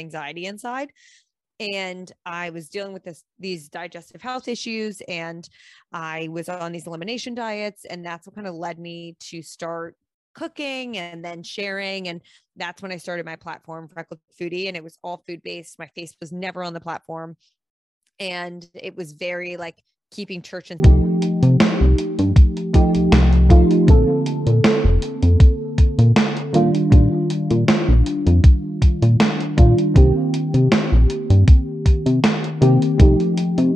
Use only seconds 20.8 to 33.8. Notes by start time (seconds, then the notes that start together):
20.83 C2 F3 A3 D#4 G4, kick, closed hi-hat
21.22 closed hi-hat
21.43 C3, closed hi-hat
21.60 snare, closed hi-hat
21.81 C2
21.98 closed hi-hat
22.19 G2, closed hi-hat
22.36 kick, closed hi-hat
22.57 closed hi-hat
22.74 F3 A3 D#4 G4, kick, closed hi-hat
22.95 C2, closed hi-hat
23.12 C2, snare, closed hi-hat
23.33 closed hi-hat
23.49 F3 A3 D#4 F4, kick, closed hi-hat
23.71 closed hi-hat
23.87 A#1 D3 A#3 C4 A4, kick, closed hi-hat
24.26 closed hi-hat
24.47 A#2, closed hi-hat
24.64 snare, closed hi-hat
24.85 F1
25.02 closed hi-hat
25.23 F2, closed hi-hat
25.40 kick, closed hi-hat
25.78 kick, closed hi-hat
25.99 A#2, closed hi-hat
26.16 snare, closed hi-hat
26.37 closed hi-hat
26.53 A#2 D#3 G3 D4 F4, closed hi-hat
26.75 closed hi-hat
26.90 A#1 D#3 G3 D4 F4, kick, closed hi-hat
27.30 closed hi-hat
27.50 A#2, closed hi-hat
27.68 snare, closed hi-hat
27.89 A#1
28.06 closed hi-hat
28.26 F2, closed hi-hat
28.44 kick, closed hi-hat
28.82 kick, closed hi-hat
29.02 A#2, closed hi-hat
29.20 snare, closed hi-hat
29.40 closed hi-hat
29.57 A#2 D#3 G3 D4 F4, kick, closed hi-hat
29.78 closed hi-hat
29.94 C2 D#3 A#3 C4 G4, kick, closed hi-hat
30.34 closed hi-hat
30.54 C3, closed hi-hat
30.72 snare, closed hi-hat
30.92 A#1
31.10 closed hi-hat
31.30 G2, closed hi-hat
31.48 kick, closed hi-hat
31.86 kick, closed hi-hat
32.06 C3, closed hi-hat
32.24 snare, closed hi-hat
32.44 closed hi-hat
32.61 C3 D#3 A#3 C4 G4, closed hi-hat
32.82 closed hi-hat
32.98 C2 F3 A3 D#4 G4, kick, closed hi-hat
33.20 closed hi-hat
33.37 closed hi-hat
33.58 C3, closed hi-hat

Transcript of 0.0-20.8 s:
anxiety inside. And I was dealing with this these digestive health issues, and I was on these elimination diets, and that's what kind of led me to start cooking and then sharing. And that's when I started my platform, Freckled Foodie, and it was all food based. My face was never on the platform and it was very like keeping church and